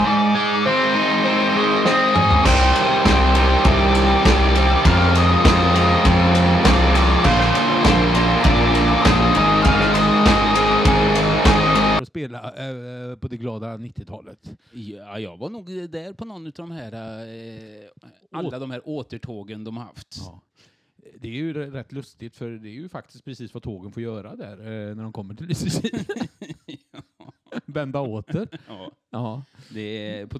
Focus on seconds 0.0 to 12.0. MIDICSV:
0, 0, Header, 1, 7, 480
1, 0, Start_track
1, 0, Key_signature, -3, "minor"
1, 0, Tempo, 600601
1, 36, Time_signature, 4, 2, 24, 8
1, 9585, End_track
2, 0, Start_track
2, 0, Title_t, "Synth bell"
2, 0, Program_c, 0, 98
2, 1478, Note_on_c, 0, 84, 73
2, 1927, Note_off_c, 0, 84, 0
2, 1964, Note_on_c, 0, 79, 73
2, 2410, Note_off_c, 0, 79, 0
2, 2440, Note_on_c, 0, 79, 73
2, 2888, Note_off_c, 0, 79, 0
2, 2923, Note_on_c, 0, 79, 85
2, 3369, Note_off_c, 0, 79, 0
2, 3401, Note_on_c, 0, 79, 84
2, 3848, Note_off_c, 0, 79, 0
2, 3885, Note_on_c, 0, 84, 98
2, 4106, Note_off_c, 0, 84, 0
2, 4126, Note_on_c, 0, 84, 78
2, 4810, Note_off_c, 0, 84, 0
2, 5301, Note_on_c, 0, 80, 81
2, 5757, Note_off_c, 0, 80, 0
2, 5784, Note_on_c, 0, 77, 77
2, 6238, Note_off_c, 0, 77, 0
2, 6248, Note_on_c, 0, 77, 67
2, 6710, Note_off_c, 0, 77, 0
2, 6718, Note_on_c, 0, 82, 88
2, 7184, Note_off_c, 0, 82, 0
2, 7203, Note_on_c, 0, 84, 84
2, 7667, Note_off_c, 0, 84, 0
2, 7690, Note_on_c, 0, 84, 94
2, 7924, Note_off_c, 0, 84, 0
2, 7942, Note_on_c, 0, 84, 85
2, 8635, Note_off_c, 0, 84, 0
2, 9155, Note_on_c, 0, 84, 75
2, 9585, Note_off_c, 0, 84, 0
2, 9585, End_track
3, 0, Start_track
3, 0, Title_t, "Lead electric guitar"
3, 0, Program_c, 1, 29
3, 60, Note_on_c, 1, 74, 102
3, 536, Note_off_c, 1, 74, 0
3, 539, Note_on_c, 1, 72, 73
3, 1458, Note_off_c, 1, 72, 0
3, 1483, Note_on_c, 1, 75, 91
3, 1954, Note_off_c, 1, 75, 0
3, 1957, Note_on_c, 1, 72, 100
3, 2430, Note_off_c, 1, 72, 0
3, 2440, Note_on_c, 1, 72, 72
3, 2888, Note_off_c, 1, 72, 0
3, 2921, Note_on_c, 1, 74, 88
3, 3394, Note_off_c, 1, 74, 0
3, 3404, Note_on_c, 1, 74, 104
3, 3886, Note_off_c, 1, 74, 0
3, 3889, Note_on_c, 1, 77, 113
3, 4108, Note_off_c, 1, 77, 0
3, 4139, Note_on_c, 1, 75, 97
3, 4817, Note_off_c, 1, 75, 0
3, 5315, Note_on_c, 1, 74, 96
3, 5792, Note_on_c, 1, 72, 103
3, 5810, Note_off_c, 1, 74, 0
3, 6242, Note_off_c, 1, 72, 0
3, 6267, Note_on_c, 1, 72, 81
3, 6719, Note_off_c, 1, 72, 0
3, 6739, Note_on_c, 1, 74, 97
3, 7195, Note_off_c, 1, 74, 0
3, 7214, Note_on_c, 1, 75, 99
3, 7672, Note_off_c, 1, 75, 0
3, 7694, Note_on_c, 1, 77, 111
3, 7926, Note_off_c, 1, 77, 0
3, 7933, Note_on_c, 1, 75, 82
3, 8631, Note_off_c, 1, 75, 0
3, 9158, Note_on_c, 1, 75, 84
3, 9585, Note_off_c, 1, 75, 0
3, 9585, End_track
4, 0, Start_track
4, 0, Title_t, "Overdriven electric guitar"
4, 0, Program_c, 2, 29
4, 40, Note_on_c, 2, 44, 68
4, 281, Note_on_c, 2, 56, 69
4, 525, Note_on_c, 2, 60, 75
4, 752, Note_on_c, 2, 63, 71
4, 987, Note_off_c, 2, 60, 0
4, 996, Note_on_c, 2, 60, 65
4, 1234, Note_off_c, 2, 56, 0
4, 1241, Note_off_c, 2, 44, 0
4, 1243, Note_on_c, 2, 56, 68
4, 1472, Note_off_c, 2, 60, 0
4, 1482, Note_on_c, 2, 60, 77
4, 1722, Note_on_c, 2, 68, 79
4, 1952, Note_on_c, 2, 48, 96
4, 1956, Note_off_c, 2, 63, 0
4, 1959, Note_off_c, 2, 56, 0
4, 1961, Note_off_c, 2, 60, 0
4, 1961, Note_off_c, 2, 68, 0
4, 1962, Note_on_c, 2, 51, 102
4, 1967, Note_on_c, 2, 55, 101
4, 1972, Note_on_c, 2, 60, 108
4, 1974, Note_on_c, 2, 67, 107
4, 2427, Note_off_c, 2, 48, 0
4, 2434, Note_off_c, 2, 51, 0
4, 2437, Note_on_c, 2, 48, 89
4, 2440, Note_off_c, 2, 55, 0
4, 2443, Note_on_c, 2, 51, 94
4, 2448, Note_off_c, 2, 67, 0
4, 2449, Note_on_c, 2, 55, 97
4, 2452, Note_off_c, 2, 60, 0
4, 2455, Note_on_c, 2, 60, 102
4, 2458, Note_on_c, 2, 67, 96
4, 2667, Note_off_c, 2, 48, 0
4, 2671, Note_off_c, 2, 51, 0
4, 2676, Note_off_c, 2, 55, 0
4, 2676, Note_on_c, 2, 48, 85
4, 2681, Note_on_c, 2, 51, 85
4, 2684, Note_off_c, 2, 67, 0
4, 2686, Note_on_c, 2, 55, 102
4, 2690, Note_off_c, 2, 60, 0
4, 2693, Note_on_c, 2, 60, 92
4, 2694, Note_on_c, 2, 67, 94
4, 2901, Note_off_c, 2, 48, 0
4, 2910, Note_off_c, 2, 51, 0
4, 2911, Note_off_c, 2, 55, 0
4, 2911, Note_on_c, 2, 48, 96
4, 2917, Note_off_c, 2, 60, 0
4, 2919, Note_off_c, 2, 67, 0
4, 2920, Note_on_c, 2, 51, 89
4, 2921, Note_on_c, 2, 55, 94
4, 2927, Note_on_c, 2, 60, 98
4, 2929, Note_on_c, 2, 67, 97
4, 3387, Note_off_c, 2, 48, 0
4, 3390, Note_off_c, 2, 51, 0
4, 3396, Note_off_c, 2, 55, 0
4, 3397, Note_on_c, 2, 48, 79
4, 3400, Note_on_c, 2, 51, 99
4, 3401, Note_off_c, 2, 60, 0
4, 3402, Note_off_c, 2, 67, 0
4, 3406, Note_on_c, 2, 55, 90
4, 3410, Note_on_c, 2, 60, 88
4, 3411, Note_on_c, 2, 67, 96
4, 3631, Note_off_c, 2, 51, 0
4, 3632, Note_off_c, 2, 48, 0
4, 3641, Note_on_c, 2, 51, 80
4, 3642, Note_off_c, 2, 55, 0
4, 3642, Note_on_c, 2, 48, 87
4, 3644, Note_off_c, 2, 67, 0
4, 3645, Note_off_c, 2, 60, 0
4, 3652, Note_on_c, 2, 55, 93
4, 3654, Note_on_c, 2, 60, 83
4, 3654, Note_on_c, 2, 67, 95
4, 3865, Note_off_c, 2, 51, 0
4, 3866, Note_off_c, 2, 48, 0
4, 3870, Note_on_c, 2, 41, 94
4, 3871, Note_off_c, 2, 55, 0
4, 3872, Note_off_c, 2, 60, 0
4, 3872, Note_off_c, 2, 67, 0
4, 3879, Note_on_c, 2, 48, 101
4, 3880, Note_on_c, 2, 53, 102
4, 3886, Note_on_c, 2, 56, 92
4, 3891, Note_on_c, 2, 60, 117
4, 3894, Note_on_c, 2, 65, 109
4, 4340, Note_off_c, 2, 41, 0
4, 4341, Note_off_c, 2, 48, 0
4, 4349, Note_off_c, 2, 56, 0
4, 4350, Note_on_c, 2, 41, 94
4, 4350, Note_on_c, 2, 48, 98
4, 4356, Note_off_c, 2, 53, 0
4, 4356, Note_off_c, 2, 60, 0
4, 4359, Note_on_c, 2, 53, 101
4, 4359, Note_on_c, 2, 56, 92
4, 4365, Note_on_c, 2, 60, 100
4, 4367, Note_off_c, 2, 65, 0
4, 4371, Note_on_c, 2, 65, 101
4, 4573, Note_off_c, 2, 41, 0
4, 4580, Note_off_c, 2, 48, 0
4, 4582, Note_on_c, 2, 41, 84
4, 4584, Note_off_c, 2, 53, 0
4, 4586, Note_off_c, 2, 56, 0
4, 4589, Note_off_c, 2, 60, 0
4, 4590, Note_on_c, 2, 48, 81
4, 4593, Note_on_c, 2, 53, 84
4, 4596, Note_off_c, 2, 65, 0
4, 4596, Note_on_c, 2, 56, 97
4, 4599, Note_on_c, 2, 60, 95
4, 4606, Note_on_c, 2, 65, 105
4, 4816, Note_off_c, 2, 41, 0
4, 4823, Note_off_c, 2, 48, 0
4, 4825, Note_on_c, 2, 41, 93
4, 4828, Note_off_c, 2, 53, 0
4, 4833, Note_on_c, 2, 48, 86
4, 4834, Note_off_c, 2, 56, 0
4, 4838, Note_off_c, 2, 60, 0
4, 4838, Note_on_c, 2, 53, 88
4, 4839, Note_off_c, 2, 65, 0
4, 4843, Note_on_c, 2, 56, 98
4, 4848, Note_on_c, 2, 60, 91
4, 4849, Note_on_c, 2, 65, 91
4, 5297, Note_off_c, 2, 41, 0
4, 5303, Note_off_c, 2, 48, 0
4, 5305, Note_off_c, 2, 53, 0
4, 5306, Note_on_c, 2, 41, 95
4, 5308, Note_off_c, 2, 56, 0
4, 5313, Note_off_c, 2, 60, 0
4, 5313, Note_on_c, 2, 48, 90
4, 5315, Note_on_c, 2, 53, 93
4, 5316, Note_off_c, 2, 65, 0
4, 5318, Note_on_c, 2, 56, 94
4, 5323, Note_on_c, 2, 60, 102
4, 5325, Note_on_c, 2, 65, 91
4, 5537, Note_off_c, 2, 41, 0
4, 5540, Note_off_c, 2, 48, 0
4, 5546, Note_off_c, 2, 53, 0
4, 5547, Note_on_c, 2, 41, 90
4, 5549, Note_on_c, 2, 48, 93
4, 5551, Note_off_c, 2, 56, 0
4, 5554, Note_off_c, 2, 60, 0
4, 5556, Note_on_c, 2, 53, 94
4, 5559, Note_off_c, 2, 65, 0
4, 5561, Note_on_c, 2, 56, 94
4, 5564, Note_on_c, 2, 60, 84
4, 5569, Note_on_c, 2, 65, 89
4, 5777, Note_off_c, 2, 41, 0
4, 5779, Note_off_c, 2, 48, 0
4, 5782, Note_off_c, 2, 53, 0
4, 5785, Note_off_c, 2, 56, 0
4, 5786, Note_off_c, 2, 60, 0
4, 5788, Note_on_c, 2, 46, 89
4, 5789, Note_off_c, 2, 65, 0
4, 5792, Note_on_c, 2, 50, 113
4, 5798, Note_on_c, 2, 58, 103
4, 5802, Note_on_c, 2, 62, 102
4, 5805, Note_on_c, 2, 65, 124
4, 6262, Note_off_c, 2, 46, 0
4, 6267, Note_off_c, 2, 50, 0
4, 6270, Note_off_c, 2, 58, 0
4, 6271, Note_on_c, 2, 46, 92
4, 6276, Note_off_c, 2, 65, 0
4, 6276, Note_on_c, 2, 50, 102
4, 6277, Note_off_c, 2, 62, 0
4, 6280, Note_on_c, 2, 58, 87
4, 6286, Note_on_c, 2, 65, 105
4, 6287, Note_on_c, 2, 62, 106
4, 6494, Note_off_c, 2, 46, 0
4, 6502, Note_off_c, 2, 50, 0
4, 6504, Note_on_c, 2, 46, 78
4, 6506, Note_off_c, 2, 62, 0
4, 6507, Note_off_c, 2, 58, 0
4, 6512, Note_on_c, 2, 50, 77
4, 6514, Note_off_c, 2, 65, 0
4, 6515, Note_on_c, 2, 62, 92
4, 6517, Note_on_c, 2, 58, 82
4, 6524, Note_on_c, 2, 65, 92
4, 6743, Note_off_c, 2, 46, 0
4, 6748, Note_off_c, 2, 50, 0
4, 6751, Note_off_c, 2, 58, 0
4, 6752, Note_on_c, 2, 46, 98
4, 6757, Note_off_c, 2, 62, 0
4, 6757, Note_on_c, 2, 50, 91
4, 6761, Note_on_c, 2, 58, 91
4, 6763, Note_off_c, 2, 65, 0
4, 6766, Note_on_c, 2, 62, 100
4, 6772, Note_on_c, 2, 65, 101
4, 7219, Note_off_c, 2, 46, 0
4, 7227, Note_off_c, 2, 50, 0
4, 7229, Note_on_c, 2, 46, 91
4, 7230, Note_off_c, 2, 58, 0
4, 7233, Note_off_c, 2, 62, 0
4, 7237, Note_on_c, 2, 50, 87
4, 7238, Note_off_c, 2, 65, 0
4, 7239, Note_on_c, 2, 58, 95
4, 7243, Note_on_c, 2, 62, 100
4, 7248, Note_on_c, 2, 65, 101
4, 7457, Note_off_c, 2, 46, 0
4, 7461, Note_off_c, 2, 50, 0
4, 7463, Note_off_c, 2, 58, 0
4, 7464, Note_off_c, 2, 62, 0
4, 7467, Note_off_c, 2, 65, 0
4, 7467, Note_on_c, 2, 44, 89
4, 7475, Note_on_c, 2, 51, 105
4, 7476, Note_on_c, 2, 56, 99
4, 7482, Note_on_c, 2, 60, 92
4, 7485, Note_on_c, 2, 63, 113
4, 7490, Note_on_c, 2, 68, 108
4, 7697, Note_off_c, 2, 44, 0
4, 7704, Note_off_c, 2, 51, 0
4, 7706, Note_on_c, 2, 44, 101
4, 7713, Note_off_c, 2, 56, 0
4, 7714, Note_on_c, 2, 51, 90
4, 7717, Note_off_c, 2, 60, 0
4, 7719, Note_off_c, 2, 68, 0
4, 7720, Note_on_c, 2, 60, 107
4, 7722, Note_on_c, 2, 56, 106
4, 7728, Note_off_c, 2, 63, 0
4, 7728, Note_on_c, 2, 68, 107
4, 7731, Note_on_c, 2, 63, 106
4, 8184, Note_off_c, 2, 44, 0
4, 8188, Note_off_c, 2, 51, 0
4, 8194, Note_off_c, 2, 56, 0
4, 8194, Note_on_c, 2, 44, 91
4, 8198, Note_on_c, 2, 51, 89
4, 8203, Note_off_c, 2, 60, 0
4, 8203, Note_on_c, 2, 56, 102
4, 8204, Note_off_c, 2, 68, 0
4, 8206, Note_off_c, 2, 63, 0
4, 8207, Note_on_c, 2, 60, 90
4, 8209, Note_on_c, 2, 63, 99
4, 8213, Note_on_c, 2, 68, 98
4, 8418, Note_off_c, 2, 44, 0
4, 8422, Note_off_c, 2, 51, 0
4, 8426, Note_off_c, 2, 56, 0
4, 8428, Note_on_c, 2, 44, 82
4, 8432, Note_on_c, 2, 51, 80
4, 8436, Note_off_c, 2, 60, 0
4, 8436, Note_on_c, 2, 56, 90
4, 8439, Note_off_c, 2, 68, 0
4, 8440, Note_on_c, 2, 60, 102
4, 8441, Note_off_c, 2, 63, 0
4, 8444, Note_on_c, 2, 63, 93
4, 8449, Note_on_c, 2, 68, 93
4, 8658, Note_off_c, 2, 44, 0
4, 8662, Note_off_c, 2, 51, 0
4, 8667, Note_off_c, 2, 56, 0
4, 8668, Note_on_c, 2, 44, 91
4, 8671, Note_on_c, 2, 51, 97
4, 8673, Note_off_c, 2, 63, 0
4, 8677, Note_on_c, 2, 56, 97
4, 8681, Note_off_c, 2, 60, 0
4, 8682, Note_on_c, 2, 63, 97
4, 8683, Note_off_c, 2, 68, 0
4, 8684, Note_on_c, 2, 60, 92
4, 8692, Note_on_c, 2, 68, 109
4, 9135, Note_off_c, 2, 44, 0
4, 9143, Note_off_c, 2, 51, 0
4, 9145, Note_on_c, 2, 44, 90
4, 9148, Note_off_c, 2, 56, 0
4, 9153, Note_on_c, 2, 51, 93
4, 9155, Note_off_c, 2, 60, 0
4, 9155, Note_off_c, 2, 63, 0
4, 9158, Note_on_c, 2, 56, 97
4, 9158, Note_on_c, 2, 60, 102
4, 9159, Note_off_c, 2, 68, 0
4, 9165, Note_on_c, 2, 63, 93
4, 9168, Note_on_c, 2, 68, 110
4, 9374, Note_off_c, 2, 44, 0
4, 9378, Note_off_c, 2, 51, 0
4, 9381, Note_off_c, 2, 56, 0
4, 9384, Note_on_c, 2, 44, 80
4, 9387, Note_on_c, 2, 51, 86
4, 9391, Note_on_c, 2, 56, 75
4, 9393, Note_off_c, 2, 63, 0
4, 9393, Note_off_c, 2, 68, 0
4, 9398, Note_off_c, 2, 60, 0
4, 9401, Note_on_c, 2, 60, 94
4, 9402, Note_on_c, 2, 63, 91
4, 9403, Note_on_c, 2, 68, 92
4, 9585, Note_off_c, 2, 44, 0
4, 9585, Note_off_c, 2, 51, 0
4, 9585, Note_off_c, 2, 56, 0
4, 9585, Note_off_c, 2, 60, 0
4, 9585, Note_off_c, 2, 63, 0
4, 9585, Note_off_c, 2, 68, 0
4, 9585, End_track
5, 0, Start_track
5, 0, Title_t, "Analog synth pad"
5, 0, Program_c, 3, 89
5, 1959, Note_on_c, 3, 55, 73
5, 1967, Note_on_c, 3, 62, 99
5, 1969, Note_on_c, 3, 51, 75
5, 1973, Note_on_c, 3, 48, 85
5, 3860, Note_off_c, 3, 55, 0
5, 3864, Note_off_c, 3, 62, 0
5, 3865, Note_off_c, 3, 51, 0
5, 3879, Note_on_c, 3, 65, 100
5, 3880, Note_on_c, 3, 53, 82
5, 3886, Note_on_c, 3, 56, 79
5, 5772, Note_off_c, 3, 48, 0
5, 5778, Note_off_c, 3, 53, 0
5, 5782, Note_off_c, 3, 56, 0
5, 5802, Note_on_c, 3, 53, 79
5, 5807, Note_on_c, 3, 58, 75
5, 5808, Note_on_c, 3, 50, 89
5, 7443, Note_off_c, 3, 65, 0
5, 7461, Note_off_c, 3, 53, 0
5, 7463, Note_off_c, 3, 50, 0
5, 7463, Note_off_c, 3, 58, 0
5, 7484, Note_on_c, 3, 63, 96
5, 7487, Note_on_c, 3, 51, 69
5, 7488, Note_on_c, 3, 48, 85
5, 7494, Note_on_c, 3, 56, 72
5, 9585, Note_off_c, 3, 48, 0
5, 9585, Note_off_c, 3, 51, 0
5, 9585, Note_off_c, 3, 56, 0
5, 9585, Note_off_c, 3, 63, 0
5, 9585, End_track
6, 0, Start_track
6, 0, Title_t, "Picked electric bass"
6, 0, Program_c, 4, 34
6, 1962, Note_on_c, 4, 36, 84
6, 2154, Note_off_c, 4, 36, 0
6, 2444, Note_on_c, 4, 36, 97
6, 2827, Note_off_c, 4, 36, 0
6, 2917, Note_on_c, 4, 36, 112
6, 3303, Note_off_c, 4, 36, 0
6, 3399, Note_on_c, 4, 36, 96
6, 3784, Note_off_c, 4, 36, 0
6, 3877, Note_on_c, 4, 41, 92
6, 4262, Note_off_c, 4, 41, 0
6, 4355, Note_on_c, 4, 41, 103
6, 4741, Note_off_c, 4, 41, 0
6, 4837, Note_on_c, 4, 41, 112
6, 5222, Note_off_c, 4, 41, 0
6, 5316, Note_on_c, 4, 36, 102
6, 5701, Note_off_c, 4, 36, 0
6, 5793, Note_on_c, 4, 34, 92
6, 5987, Note_off_c, 4, 34, 0
6, 6274, Note_on_c, 4, 34, 108
6, 6659, Note_off_c, 4, 34, 0
6, 6751, Note_on_c, 4, 34, 101
6, 7137, Note_off_c, 4, 34, 0
6, 7236, Note_on_c, 4, 34, 106
6, 7428, Note_off_c, 4, 34, 0
6, 7483, Note_on_c, 4, 32, 95
6, 8056, Note_off_c, 4, 32, 0
6, 8198, Note_on_c, 4, 32, 103
6, 8581, Note_off_c, 4, 32, 0
6, 8673, Note_on_c, 4, 32, 97
6, 9058, Note_off_c, 4, 32, 0
6, 9156, Note_on_c, 4, 32, 92
6, 9539, Note_off_c, 4, 32, 0
6, 9585, End_track
7, 0, Start_track
7, 0, Title_t, "Drums"
7, 1483, Note_on_c, 9, 38, 59
7, 1563, Note_off_c, 9, 38, 0
7, 1723, Note_on_c, 9, 45, 80
7, 1803, Note_off_c, 9, 45, 0
7, 1843, Note_on_c, 9, 43, 79
7, 1923, Note_off_c, 9, 43, 0
7, 1962, Note_on_c, 9, 36, 110
7, 1963, Note_on_c, 9, 49, 119
7, 2042, Note_off_c, 9, 36, 0
7, 2043, Note_off_c, 9, 49, 0
7, 2203, Note_on_c, 9, 51, 68
7, 2282, Note_off_c, 9, 51, 0
7, 2441, Note_on_c, 9, 36, 104
7, 2442, Note_on_c, 9, 51, 91
7, 2445, Note_on_c, 9, 38, 97
7, 2521, Note_off_c, 9, 36, 0
7, 2522, Note_off_c, 9, 51, 0
7, 2525, Note_off_c, 9, 38, 0
7, 2677, Note_on_c, 9, 51, 72
7, 2757, Note_off_c, 9, 51, 0
7, 2915, Note_on_c, 9, 51, 89
7, 2919, Note_on_c, 9, 36, 95
7, 2995, Note_off_c, 9, 51, 0
7, 2999, Note_off_c, 9, 36, 0
7, 3157, Note_on_c, 9, 51, 67
7, 3236, Note_off_c, 9, 51, 0
7, 3400, Note_on_c, 9, 36, 116
7, 3402, Note_on_c, 9, 51, 91
7, 3404, Note_on_c, 9, 38, 112
7, 3480, Note_off_c, 9, 36, 0
7, 3482, Note_off_c, 9, 51, 0
7, 3484, Note_off_c, 9, 38, 0
7, 3640, Note_on_c, 9, 51, 68
7, 3720, Note_off_c, 9, 51, 0
7, 3877, Note_on_c, 9, 36, 119
7, 3878, Note_on_c, 9, 51, 105
7, 3957, Note_off_c, 9, 36, 0
7, 3958, Note_off_c, 9, 51, 0
7, 4119, Note_on_c, 9, 51, 65
7, 4198, Note_off_c, 9, 51, 0
7, 4356, Note_on_c, 9, 36, 115
7, 4357, Note_on_c, 9, 51, 108
7, 4359, Note_on_c, 9, 38, 113
7, 4436, Note_off_c, 9, 36, 0
7, 4436, Note_off_c, 9, 51, 0
7, 4439, Note_off_c, 9, 38, 0
7, 4600, Note_on_c, 9, 51, 75
7, 4680, Note_off_c, 9, 51, 0
7, 4835, Note_on_c, 9, 51, 108
7, 4836, Note_on_c, 9, 36, 104
7, 4915, Note_off_c, 9, 51, 0
7, 4916, Note_off_c, 9, 36, 0
7, 5074, Note_on_c, 9, 51, 76
7, 5154, Note_off_c, 9, 51, 0
7, 5314, Note_on_c, 9, 51, 114
7, 5316, Note_on_c, 9, 36, 116
7, 5317, Note_on_c, 9, 38, 122
7, 5394, Note_off_c, 9, 51, 0
7, 5396, Note_off_c, 9, 36, 0
7, 5396, Note_off_c, 9, 38, 0
7, 5557, Note_on_c, 9, 51, 83
7, 5637, Note_off_c, 9, 51, 0
7, 5788, Note_on_c, 9, 49, 89
7, 5795, Note_on_c, 9, 36, 93
7, 5868, Note_off_c, 9, 49, 0
7, 5875, Note_off_c, 9, 36, 0
7, 5915, Note_on_c, 9, 38, 34
7, 5995, Note_off_c, 9, 38, 0
7, 6035, Note_on_c, 9, 51, 67
7, 6115, Note_off_c, 9, 51, 0
7, 6270, Note_on_c, 9, 51, 84
7, 6272, Note_on_c, 9, 38, 112
7, 6274, Note_on_c, 9, 36, 116
7, 6350, Note_off_c, 9, 51, 0
7, 6352, Note_off_c, 9, 38, 0
7, 6354, Note_off_c, 9, 36, 0
7, 6512, Note_on_c, 9, 51, 74
7, 6592, Note_off_c, 9, 51, 0
7, 6744, Note_on_c, 9, 51, 87
7, 6754, Note_on_c, 9, 36, 112
7, 6824, Note_off_c, 9, 51, 0
7, 6834, Note_off_c, 9, 36, 0
7, 6992, Note_on_c, 9, 51, 67
7, 7072, Note_off_c, 9, 51, 0
7, 7232, Note_on_c, 9, 51, 92
7, 7234, Note_on_c, 9, 38, 107
7, 7236, Note_on_c, 9, 36, 127
7, 7311, Note_off_c, 9, 51, 0
7, 7314, Note_off_c, 9, 38, 0
7, 7316, Note_off_c, 9, 36, 0
7, 7471, Note_on_c, 9, 51, 66
7, 7550, Note_off_c, 9, 51, 0
7, 7709, Note_on_c, 9, 51, 88
7, 7717, Note_on_c, 9, 36, 104
7, 7789, Note_off_c, 9, 51, 0
7, 7796, Note_off_c, 9, 36, 0
7, 7837, Note_on_c, 9, 38, 30
7, 7917, Note_off_c, 9, 38, 0
7, 7952, Note_on_c, 9, 51, 72
7, 8032, Note_off_c, 9, 51, 0
7, 8197, Note_on_c, 9, 36, 105
7, 8198, Note_on_c, 9, 51, 95
7, 8200, Note_on_c, 9, 38, 119
7, 8277, Note_off_c, 9, 36, 0
7, 8278, Note_off_c, 9, 51, 0
7, 8280, Note_off_c, 9, 38, 0
7, 8435, Note_on_c, 9, 51, 81
7, 8515, Note_off_c, 9, 51, 0
7, 8673, Note_on_c, 9, 51, 99
7, 8675, Note_on_c, 9, 36, 114
7, 8753, Note_off_c, 9, 51, 0
7, 8755, Note_off_c, 9, 36, 0
7, 8914, Note_on_c, 9, 51, 80
7, 8994, Note_off_c, 9, 51, 0
7, 9153, Note_on_c, 9, 36, 120
7, 9154, Note_on_c, 9, 51, 119
7, 9156, Note_on_c, 9, 38, 118
7, 9233, Note_off_c, 9, 36, 0
7, 9234, Note_off_c, 9, 51, 0
7, 9236, Note_off_c, 9, 38, 0
7, 9394, Note_on_c, 9, 51, 71
7, 9474, Note_off_c, 9, 51, 0
7, 9585, End_track
0, 0, End_of_file